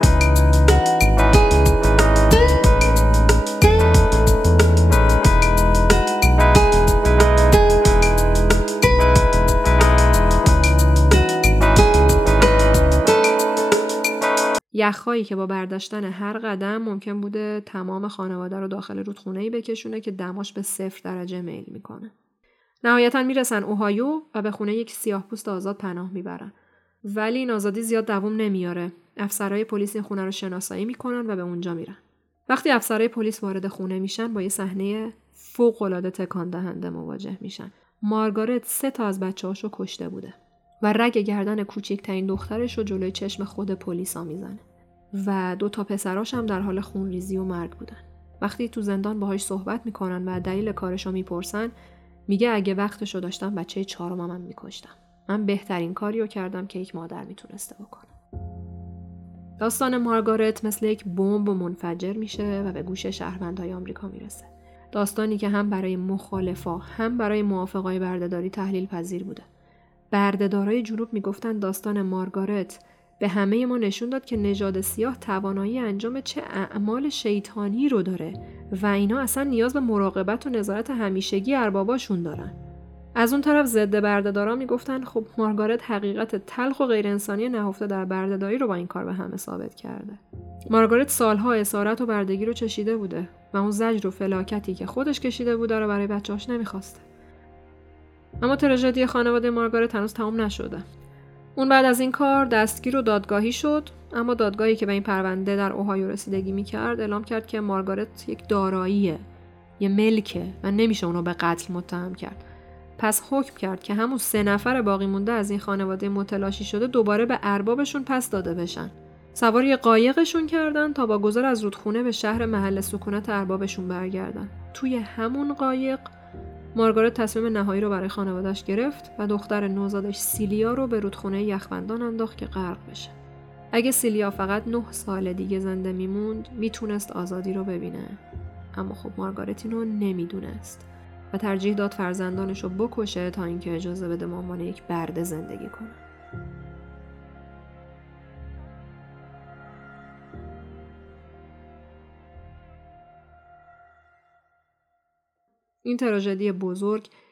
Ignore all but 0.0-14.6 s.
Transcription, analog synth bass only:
0.03 0.78 C#2 loud
1.01 1.44 G#1 medium
1.51 1.74 C#2 medium
1.83 2.33 G#1 loud
2.31 2.56 C#2 loud
2.64 3.39 A1 loud
3.62 4.05 E2 medium
4.12 4.35 A1 medium
4.44 4.94 E2 loud
4.92 5.17 A1 loud
5.25 6.00 E1 loud
6.22 6.65 B1 medium
6.72 6.96 E1 medium
7.05 7.54 B1 medium
7.53 7.78 E1 loud
7.85 8.61 E1 loud
8.83 9.26 B1 medium
9.33 9.57 E1 medium
9.66 10.14 B1 loud
10.13 10.38 E1 loud
10.46 11.22 C#2 loud
11.44 11.87 G#1 medium
11.94 12.18 C#2 medium
12.26 12.76 G#1 loud
12.75 12.99 C#2 loud

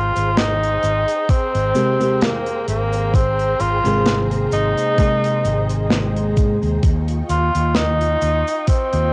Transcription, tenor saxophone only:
0.00 0.39 F4 loud
0.38 1.31 D#4 loud
1.30 2.24 C4 loud
2.22 2.68 A#3 medium
2.68 3.16 A#3 medium
3.14 3.62 C4 loud
3.61 4.27 F4 loud
4.53 6.33 D#4 loud
7.30 7.77 F4 loud
7.76 8.67 D#4 loud
8.68 9.13 C4 loud

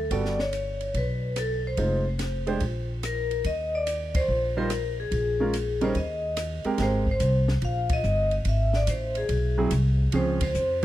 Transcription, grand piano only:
0.11 0.36 G3 medium
0.11 0.36 B3 soft
0.11 0.36 F#4 soft
0.11 0.37 A4 medium
1.78 2.03 G#3 medium
1.78 2.03 D#4 soft
1.78 2.03 F4 soft
1.78 2.03 C5 medium
2.47 2.59 G#3 medium
2.47 2.60 D4 medium
2.47 2.60 G4 medium
2.47 2.60 C5 medium
4.57 4.69 G3 medium
4.57 4.69 D#4 medium
4.57 4.69 F4 medium
4.57 4.69 C5 medium
5.40 5.52 G#3 medium
5.40 5.53 C#4 medium
5.40 5.53 F4 medium
5.40 5.53 A#4 medium
5.81 5.94 G3 medium
5.81 5.94 C#4 medium
5.81 5.94 D#4 medium
5.81 5.94 A#4 medium
6.65 6.77 G#3 medium
6.65 6.78 C4 medium
6.65 6.78 G4 medium
6.65 6.78 A#4 medium
6.79 7.04 G#3 medium
6.79 7.05 C4 medium
6.79 7.05 G4 soft
6.79 7.05 A#4 medium
9.58 9.70 F#3 medium
9.58 9.70 C4 medium
9.58 9.70 E4 medium
9.58 9.70 G#4 medium
10.13 10.38 F3 medium
10.13 10.39 C4 medium
10.13 10.39 C#4 medium
10.13 10.39 G#4 medium

